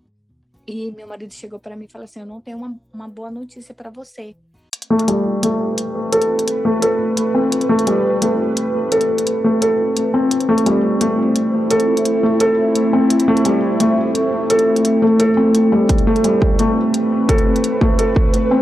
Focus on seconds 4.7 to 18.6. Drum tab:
HH |xx-xx---x---x---|xx-xx---x---x---|xx-xx---x---x---|xx-xx---x---x---|
BD |----------------|----------------|----------------|----------------|

HH |xx-xx---x---x---|xx-xx---x---x---|xx-xx---x---x---|xx-xx---x---x---|
BD |----------------|----------------|----------------|----------------|

HH |xx-xx---x---x---|xx-xx---x---x---|
BD |o-----o---------|o-----o---o-----|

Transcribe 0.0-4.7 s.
E meu marido chegou para mim e falou assim: Eu não tenho uma, uma boa notícia para você.